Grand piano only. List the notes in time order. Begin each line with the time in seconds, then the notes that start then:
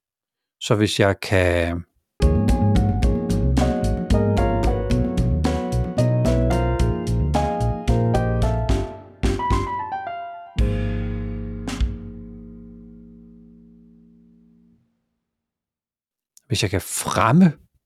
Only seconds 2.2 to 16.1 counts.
Already playing: G#5
3.61 F#4 C#5 D#5 F#5
4.14 D#4 G#4 A#4 D#5
4.38 F4 A#4 C#5 F5
4.67 F#4 B4 C#5 F#5
5.45 F#4 B4 C#5 F#5
5.98 D#4 D#5
6.25 E4 B4 C#5 E5
6.50 F4 A#4 C5 F5
7.35 G#4 D#5 F5 G#5
7.89 F4 A#4 C5 F5
8.14 G4 C5 D#5 G5
8.43 A4 E5 F5 A5
9.39 B5
9.52 C6
9.67 B5
9.79 A5
9.92 G5
10.07 F5